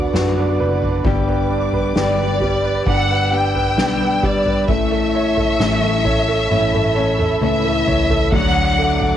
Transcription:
0.00 1.01 D3 medium
0.00 0.13 B3 soft
0.00 0.14 B3 medium
0.00 0.13 D4 soft
0.00 0.37 D4 soft
0.00 0.13 F#4 soft
0.00 1.01 F#4 soft
0.00 0.55 B4 soft
0.00 4.64 B4 medium
0.00 4.64 D5 medium
0.00 1.01 F#5 medium
0.00 1.01 D6 medium
0.13 0.61 F#2 loud
0.13 1.04 D3 medium
0.13 1.05 B3 medium
0.13 1.02 B3 soft
0.13 1.05 D4 medium
0.13 1.05 F#4 medium
0.13 snare loud
0.37 0.81 D4 medium
0.59 1.02 F#1 medium
0.59 1.04 B4 medium
0.82 1.04 D4 soft
0.82 floor tom medium
1.04 1.92 G1 medium
1.04 1.94 G2 medium
1.04 1.94 D3 medium
1.04 1.95 G3 medium
1.04 2.40 G3 medium
1.04 1.95 B3 medium
1.04 1.96 D4 medium
1.04 4.65 G4 medium
1.04 1.96 G4 medium
1.04 2.85 D6 medium
1.04 kick medium
1.04 floor tom medium
1.29 1.72 B4 soft
1.51 1.95 D4 medium
1.73 2.18 B4 medium
1.73 floor tom medium
1.95 2.83 G1 medium
1.95 2.41 G2 medium
1.95 2.41 D3 medium
1.95 2.41 G3 medium
1.95 2.41 B3 medium
1.95 2.86 D4 soft
1.95 2.40 D4 medium
1.95 2.39 G4 medium
1.95 2.84 D5 medium
1.95 snare loud
2.19 2.63 B4 soft
2.40 4.19 G3 medium
2.40 2.84 G3 soft
2.40 2.86 B3 soft
2.40 2.87 D4 soft
2.40 2.86 G4 soft
2.40 floor tom medium
2.65 3.09 B4 medium
2.85 3.78 G1 loud
2.85 3.31 G3 medium
2.85 3.32 B3 soft
2.85 3.31 D4 medium
2.85 3.30 G4 soft
2.85 3.33 F#5 loud
2.85 4.67 E6 medium
2.85 kick medium
3.10 3.54 B4 soft
3.31 3.76 G3 soft
3.31 3.77 B3 soft
3.31 3.76 D4 medium
3.31 3.77 D4 soft
3.31 3.77 G4 soft
3.31 4.24 G5 medium
3.55 3.99 B4 soft
3.55 floor tom medium
3.77 4.23 B1 medium
3.77 4.68 G2 medium
3.77 4.67 D3 medium
3.77 4.68 G3 medium
3.77 4.69 B3 medium
3.77 4.66 D4 soft
3.77 4.69 D4 medium
3.77 4.69 G4 medium
3.77 snare loud
4.01 4.45 B4 soft
4.23 4.68 G1 medium
4.23 4.67 G3 medium
4.23 4.69 D5 medium
4.23 kick medium
4.46 4.68 B4 medium
4.46 floor tom medium
4.68 5.58 A2 medium
4.68 5.59 E3 medium
4.68 5.60 A3 medium
4.68 8.28 A3 medium
4.68 5.60 C#4 medium
4.68 8.29 A4 medium
4.68 5.61 A4 medium
4.68 8.29 C#5 medium
4.68 8.29 E5 medium
4.68 7.37 E5 medium
4.68 6.48 C#6 medium
4.68 kick medium
4.68 floor tom medium
4.92 5.36 A4 medium
5.15 6.03 C#5 medium
5.37 5.82 A4 medium
5.37 floor tom medium
5.59 6.46 A1 loud
5.59 6.05 A2 medium
5.59 6.05 E3 medium
5.59 6.05 A3 medium
5.59 6.05 C#4 medium
5.59 6.50 E4 medium
5.59 6.03 A4 medium
5.59 snare loud
5.83 6.27 A4 soft
6.05 6.50 A3 soft
6.05 6.51 C#4 medium
6.05 6.50 A4 medium
6.05 6.95 C#5 medium
6.05 floor tom medium
6.28 6.73 A4 soft
6.50 7.38 A1 medium
6.50 6.95 E3 medium
6.50 6.96 A3 medium
6.50 6.96 C#4 medium
6.50 7.40 E4 medium
6.50 6.94 A4 medium
6.50 8.30 B5 medium
6.50 high tom soft
6.73 7.17 A4 soft
6.73 high tom soft
6.95 7.41 A3 medium
6.95 7.42 C#4 medium
6.95 7.41 A4 medium
6.95 7.86 C#5 medium
7.19 7.63 A4 soft
7.19 mid tom medium
7.41 7.84 C#2 medium
7.41 8.32 A2 medium
7.41 8.32 E3 medium
7.41 8.32 A3 medium
7.41 8.33 C#4 medium
7.41 8.30 E4 soft
7.41 8.34 A4 medium
7.41 8.29 E5 medium
7.41 mid tom medium
7.65 8.09 A4 soft
7.87 8.29 C#2 medium
7.87 8.31 C#5 soft
7.87 floor tom medium
8.10 8.32 A4 medium
8.10 floor tom medium
8.32 9.16 D2 medium
8.32 9.16 D3 medium
8.32 9.16 F#3 medium
8.32 9.16 A3 medium
8.32 9.16 D4 medium
8.32 9.16 F#4 medium
8.32 9.16 A4 medium
8.32 9.16 D5 medium
8.32 9.16 F#5 medium
8.32 9.16 F#5 loud
8.32 9.16 D6 medium
8.32 kick medium
8.32 floor tom loud
8.32 crash medium
8.78 9.16 A3 soft
9.01 floor tom medium

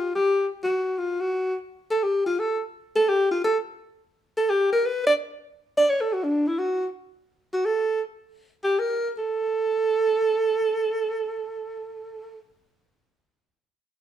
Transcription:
0.00 0.15 F4 medium
0.15 0.48 G4 medium
0.64 1.00 F#4 medium
0.98 1.22 F4 medium
1.20 1.55 F#4 medium
1.91 2.05 A4 medium
2.03 2.25 G4 medium
2.26 2.41 F4 medium
2.39 2.61 A4 medium
2.96 3.10 A4 medium
3.09 3.31 G4 medium
3.31 3.42 F4 medium
3.44 3.57 A4 medium
4.37 4.51 A4 medium
4.49 4.71 G4 medium
4.72 4.87 A#4 medium
4.86 5.06 B4 medium
5.07 5.14 D5 medium
5.78 5.91 D5 loud
5.89 6.02 C#5 medium
6.01 6.15 A4 medium
6.13 6.25 F#4 medium
6.24 6.49 D4 medium
6.47 6.60 E4 medium
6.59 6.87 F#4 medium
7.53 7.67 F#4 medium
7.66 8.01 A4 medium
8.64 8.80 G4 medium
8.79 9.11 A#4 medium
9.18 12.41 A4 medium

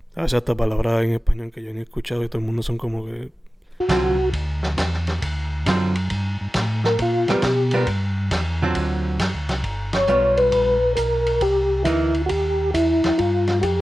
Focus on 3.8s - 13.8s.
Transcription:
3.80 4.29 F#4 medium
3.88 4.32 C2 medium
3.88 4.16 D3 medium
3.88 4.16 F#3 medium
3.88 4.16 C4 medium
3.88 4.16 F4 medium
3.88 kick soft
3.88 snare medium
3.88 hi-hat pedal medium
3.88 ride medium
4.33 4.76 D2 medium
4.33 kick soft
4.33 ride medium
4.63 snare medium
4.77 5.20 E2 loud
4.77 kick soft
4.77 snare medium
4.77 hi-hat pedal medium
4.77 ride medium
4.93 snare soft
5.07 snare soft
5.07 ride soft
5.22 5.65 D2 medium
5.22 kick soft
5.22 ride medium
5.66 6.09 F#2 medium
5.66 5.93 D3 medium
5.66 5.94 F#3 medium
5.66 5.94 C4 medium
5.66 5.94 F4 medium
5.66 kick soft
5.66 snare medium
5.66 hi-hat pedal medium
5.66 ride medium
5.96 ride medium
6.10 6.38 G2 medium
6.10 kick soft
6.10 ride medium
6.41 6.48 G2 soft
6.54 6.97 A2 loud
6.54 kick soft
6.54 snare medium
6.54 hi-hat pedal medium
6.54 ride medium
6.84 6.99 A#4 loud
6.84 snare medium
6.98 7.26 A#2 medium
6.98 7.29 F4 medium
6.98 kick soft
6.98 ride medium
7.28 7.36 A#2 soft
7.28 7.42 G3 medium
7.28 7.42 B3 medium
7.28 7.43 F4 medium
7.28 7.84 G4 medium
7.28 7.43 A#4 medium
7.28 snare medium
7.28 ride soft
7.42 7.86 B2 loud
7.42 kick soft
7.42 snare medium
7.42 hi-hat pedal medium
7.42 ride medium
7.71 7.87 G3 medium
7.71 7.87 B3 medium
7.71 7.87 F4 medium
7.71 7.87 A#4 medium
7.71 ride medium
7.87 8.30 G2 medium
7.87 kick soft
7.87 ride medium
8.31 8.74 E2 loud
8.31 kick soft
8.31 snare medium
8.31 hi-hat pedal medium
8.31 ride medium
8.62 9.18 D3 medium
8.62 9.18 F#3 medium
8.62 9.18 C4 medium
8.62 9.18 F4 medium
8.75 9.18 D2 medium
8.75 kick soft
8.75 ride medium
9.19 9.34 F#2 medium
9.19 kick soft
9.19 snare medium
9.19 hi-hat pedal medium
9.19 ride medium
9.34 9.49 D2 medium
9.49 9.63 C2 medium
9.49 snare medium
9.49 ride medium
9.64 10.07 G1 medium
9.64 kick soft
9.64 ride medium
9.93 10.40 C#5 loud
9.93 snare medium
9.93 ride medium
10.07 10.51 B1 medium
10.07 10.76 G3 medium
10.07 10.77 B3 medium
10.07 10.77 F4 medium
10.07 hi-hat pedal medium
10.37 10.93 B4 loud
10.37 ride soft
10.52 10.96 A#1 medium
10.52 kick soft
10.52 ride medium
10.95 11.40 B1 medium
10.95 11.42 A#4 medium
10.95 kick soft
10.95 hi-hat pedal medium
10.95 ride medium
11.26 ride soft
11.41 11.84 C2 medium
11.41 11.83 G4 medium
11.41 kick soft
11.41 ride medium
11.84 12.29 D2 medium
11.84 12.12 E3 medium
11.84 12.12 A#3 soft
11.84 12.13 D#4 medium
11.84 12.22 E4 medium
11.84 kick soft
11.84 hi-hat pedal medium
11.84 ride medium
12.14 ride soft
12.26 12.73 D#2 medium
12.26 12.31 F#4 medium
12.26 12.71 G4 medium
12.26 kick soft
12.26 ride medium
12.74 13.02 E2 medium
12.74 13.20 E4 medium
12.74 kick soft
12.74 hi-hat pedal medium
12.74 ride medium
13.04 13.12 E2 soft
13.04 snare medium
13.04 ride medium
13.18 13.61 G2 medium
13.18 13.59 F4 medium
13.18 kick soft
13.18 ride medium
13.47 snare soft
13.47 ride soft
13.61 13.81 F2 loud
13.61 13.64 F#4 medium
13.61 13.81 G4 medium
13.61 kick soft
13.61 hi-hat pedal medium
13.61 ride medium

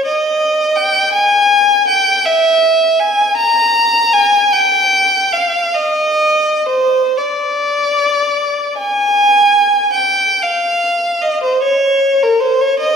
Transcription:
0.06 0.76 D#5 medium
0.76 1.13 G5 medium
1.13 1.86 G#5 medium
1.88 2.24 G5 medium
2.25 3.00 E5 medium
3.00 3.37 G#5 medium
3.37 4.12 A#5 loud
4.13 4.52 G#5 medium
4.53 5.33 G5 medium
5.33 5.75 F5 medium
5.75 6.66 D#5 medium
6.66 7.16 C5 medium
7.17 8.79 D5 medium
8.77 9.88 G#5 medium
9.93 10.42 G5 medium
10.43 11.22 F5 medium
11.22 11.42 D#5 medium
11.43 11.62 C5 medium
11.63 12.20 C#5 medium
12.23 12.41 A#4 medium
12.40 12.60 C5 medium
12.61 12.79 C#5 medium
12.80 12.95 D#5 medium

